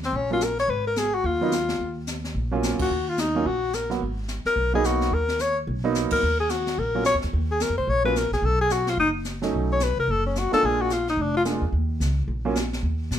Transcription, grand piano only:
0.31 F#3 A#3 C#4 F4
1.41 F#3 A#3 B3 D#4
2.51 F#3 A#3 C#4 F4
3.35 F#3 A#3 C#4 F4
3.90 F#3 A#3 B3 F#4
4.74 F#3 A#3 B3 D#4
5.84 F#3 A#3 B3 D#4
6.95 F#3 A#3 C#4 F4
8.04 F#3 A#3 C#4 F4
9.42 F#3 A3 C#4 D#4
10.52 G#3 A#3 D4 F4
11.45 G#3 A#3 D4 F4
12.45 F#3 A#3 C#4 F4

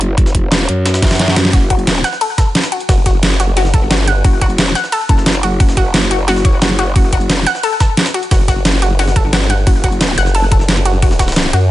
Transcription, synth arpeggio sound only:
1.53 F#4
1.70 F#4
2.04 F#5
2.21 A4
2.38 A4
2.72 F#4
2.89 F#4
3.06 F#4
3.40 F#4
3.57 F#4
3.74 A4
3.91 F#4
4.08 F#5
4.25 F#4
4.41 F#4
4.75 F#5
4.92 A4
5.09 A4
5.43 F#4
5.60 F#4
5.77 F#4
6.11 F#4
6.28 F#4
6.45 C#5
6.62 F#4
6.79 F#4
6.96 F#4
7.13 F#4
7.47 F#5
7.63 A4
7.80 A4
8.14 F#4
8.31 F#4
8.48 F#4
8.82 F#4
8.99 F#4
9.16 A4
9.33 F#4
9.50 F#5
9.67 F#4
9.84 F#4
10.18 F#5
10.35 A4
10.52 A4
10.86 F#4
11.02 F#4
11.19 F#4
11.53 F#4

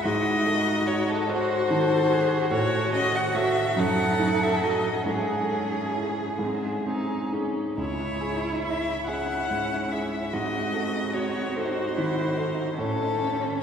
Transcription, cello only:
0.04 D#4
1.30 F#4
1.71 A4
2.11 G#4
2.51 F#4
3.77 A4
5.08 G#4
7.79 E4
9.08 C#4
10.34 C4
11.56 D#4
11.96 E4
12.36 D#4
12.77 C#4

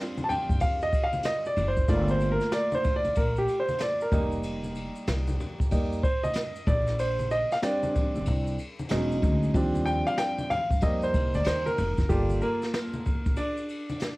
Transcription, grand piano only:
Already playing: G3 C4 D4 F4
0.24 A5
0.29 G5
0.61 F5
0.83 D#5
1.04 F5
1.25 D#5
1.47 D5
1.68 C5
1.88 A3 A#3 F4 D5
2.11 C5
2.32 A#4
2.53 D5
2.75 C5
2.96 D5
3.17 A#4
3.38 G4
3.60 C5
3.82 D5
4.02 A#4
4.12 G3 A#3 D#4
5.71 G3 A#3 D#4
6.03 C5
6.23 D#5
6.67 D5
7.00 C5
7.31 D#5
7.52 F5
7.62 G3 C4 D4 D5
8.90 F#3 G#3 C#4 D#4
9.54 F3 G3 C4 D4
9.86 G5
10.07 F5
10.18 G5
10.50 F5
10.82 G3 A#3 D#4 D#5
11.03 C5
11.35 D5
11.46 C5
11.66 A#4
12.09 G3 A#3 F4 G4 A4
12.42 A#3 A#4
13.37 D4 D5

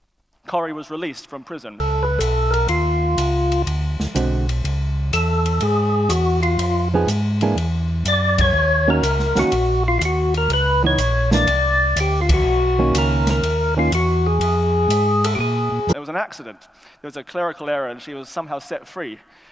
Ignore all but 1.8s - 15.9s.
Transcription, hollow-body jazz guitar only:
4.15 D3 G#3 C4 F#4
6.94 F3 B3 D#4 G#4
7.42 E3 A#3 D4 G#4
8.88 D#3 A#3 C#4 F#4
9.36 D#3 A#3 C#4 F#4
10.84 E3 B3 D#4
11.33 E3 A#3 D4
12.79 D#3 A#3 C#4
13.77 D#3 A#3 C#4
15.90 F3

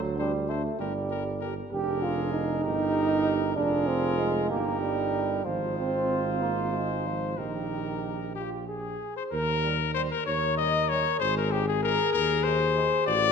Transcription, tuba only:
Already playing: D2
0.79 G1
1.72 F1
2.64 G1
3.56 F1
4.49 G1
5.45 G#1
7.38 A#1
9.32 D#2
10.27 D#2
11.20 G#1
12.14 D#2
13.07 A1

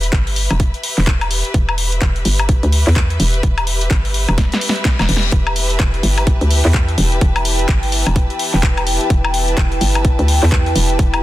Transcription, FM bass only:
Already playing: E1
0.13 G1
0.51 E1
0.98 E1
1.54 E1
2.02 E1
2.25 G1
2.63 D2
2.87 E2
3.20 E1
3.43 E1
3.91 G1
4.29 E1
5.00 E1
5.09 E1
5.32 E1
5.80 E1
6.03 G1
6.41 D2
6.65 E2
6.98 E1
7.21 E1
7.69 G1
8.07 E1
8.54 E1
9.10 E1
9.57 E1
9.81 G1
10.19 D2
10.43 E2
10.76 E1
10.99 E1

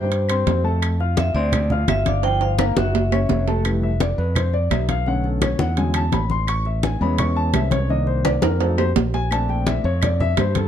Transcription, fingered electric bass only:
Already playing: G2
0.47 F2
1.34 D2
1.88 G1
2.77 F#1
3.29 F1
4.18 F2
4.70 B1
5.60 E2
6.12 A1
7.01 E2
7.54 C2
8.42 F2
8.96 A#1
9.84 F2
10.37 G2

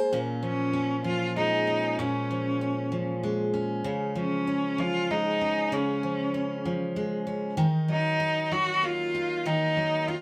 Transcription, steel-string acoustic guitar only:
Already playing: G#3 A#3 D#4 G#4 C5
0.13 A#2 C#4
0.43 F3
0.73 C#4
1.04 F3
1.36 G#3
1.67 C#4
1.99 A#2 C#4
2.31 F3
2.61 C#4
2.92 F3
3.23 G#3
3.54 C#4
3.84 C#3 C#4
4.15 F3
4.47 C#4
4.78 F3
5.10 G#3
5.41 C#4
5.72 C#3 C#4
6.03 F3
6.34 C#4
6.65 F3
6.96 G#3
7.27 C#4
7.57 D#3 D#4
7.88 F#3
8.20 D#4
8.52 F#3
8.83 A#3
9.15 D#4
9.46 D#3 D#4
9.77 F#3
10.08 D#4

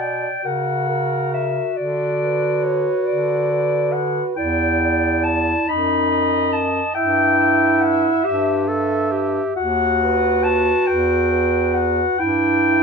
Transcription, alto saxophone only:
Already playing: D5
0.44 A#4
0.89 A#4
2.20 B4
3.51 B4
4.38 D5
4.82 D5
5.68 D#5
6.11 D#5
6.96 E5
7.39 E5
8.68 E5
10.02 B4
10.88 B4
11.31 B4
12.66 E4

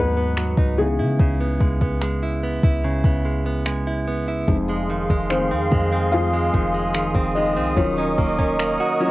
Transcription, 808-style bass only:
Already playing: D#2
0.57 C#2
1.00 C#3
1.19 C#2
1.60 C#2
2.63 C#2
3.04 C#2
4.48 F1
5.10 F1
5.52 F2
5.72 F2
6.54 F1
7.15 F1
7.57 C2
7.77 D#1
8.18 D#1

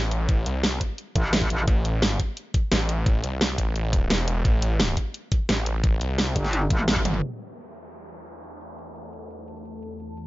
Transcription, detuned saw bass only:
Already playing: A1
0.46 C2
1.68 A1
2.72 A1
3.24 C2
3.58 A1
4.10 E1
4.45 A1
5.49 A1
6.01 C2
7.05 G1

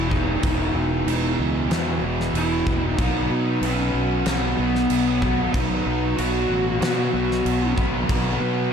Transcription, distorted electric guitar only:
Already playing: B2 E3 B3
0.11 E3
0.15 B2
0.44 E2 B2 E3
1.06 E2 B2 E3
1.69 E2 B2 E3
2.02 B2 E3
2.66 B2 E3
2.97 B2 F#3 B3
3.62 B2 F#3 B3
4.26 B2 F#3 B3
4.57 F#3 B3
5.22 F#3 B3
5.53 B2 F#3 B3
6.18 B2 F#3 B3
6.81 B2 F#3 B3
7.13 F#3 B3
7.77 F#3 B3
8.08 B2 F#3 B3

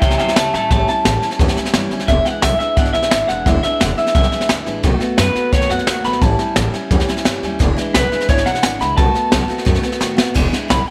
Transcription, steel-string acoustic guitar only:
0.02 A2 E3 G3 C#4 E4
0.19 G3 C#4 E4
0.36 E3 G3 C#4 E4
0.53 G3 C#4 E4
0.71 A2 E3 G3 C#4 E4
0.88 G3 C#4 E4
1.05 E3 G3 C#4 E4
1.23 G3 C#4 E4
1.41 A2 E3 G3 C#4 E4
1.57 G3 C#4 E4
1.74 E3 G3 C#4 E4
1.92 G3 C#4 E4
2.08 E2 B2 E3 G#3 D4 E4
2.25 E3 G#3 D4 E4
2.42 E3 G#3 D4 E4
2.60 E3 G#3 D4 E4
2.77 E2 B2 E3 G#3 D4 E4
2.95 E3 G#3 D4 E4
3.12 E3 G#3 D4 E4
3.29 E3 G#3 D4 E4
3.47 E2 B2 E3 G#3 D4 E4
3.63 E3 G#3 D4 E4
3.80 E3 G#3 D4 E4
3.98 E3 G#3 D4 E4
4.15 E2 B2 E3 G#3 D4 E4
4.32 E3 G#3 D4 E4
4.49 E3 G#3 D4 E4
4.66 E3 G#3 D4 E4
4.83 B2 D#3 A3 B3 F#4
5.00 A3 B3 F#4
5.17 D#3 A3 B3 F#4
5.36 A3 B3 F#4
5.52 B2 D#3 A3 B3 F#4
5.69 A3 B3 F#4
5.87 D#3 A3 B3 F#4
6.04 A3 B3 F#4
6.22 A2 E3 G3 C#4 E4
6.39 G3 C#4 E4
6.56 E3 G3 C#4 E4
6.74 G3 C#4 E4
6.91 A2 E3 G3 C#4 E4
7.08 G3 C#4 E4
7.25 E3 G3 C#4 E4
7.43 G3 C#4 E4
7.59 E2 B2 E3 G#3 D4 E4
7.76 E3 G#3 D4 E4
7.95 E3 G#3 D4 E4
8.12 E3 G#3 D4 E4
8.29 E2 B2 E3 G#3 D4 E4
8.45 E3 G#3 D4 E4
8.62 E3 G#3 D4 E4
8.79 E3 G#3 D4 E4
8.97 B2 D#3 A3 B3 F#4
9.14 A3 B3 F#4
9.31 D#3 F#4
9.48 A3 B3 F#4
9.65 B2 D#3 A3 B3 F#4
9.83 A3 B3 F#4
10.00 D#3 A3 B3 F#4
10.17 A3 B3 F#4
10.34 E2 B2 E3 G#3 D4 E4
10.52 E3 G#3 D4 E4
10.68 E3 G#3 D4 E4
10.86 D4 E4

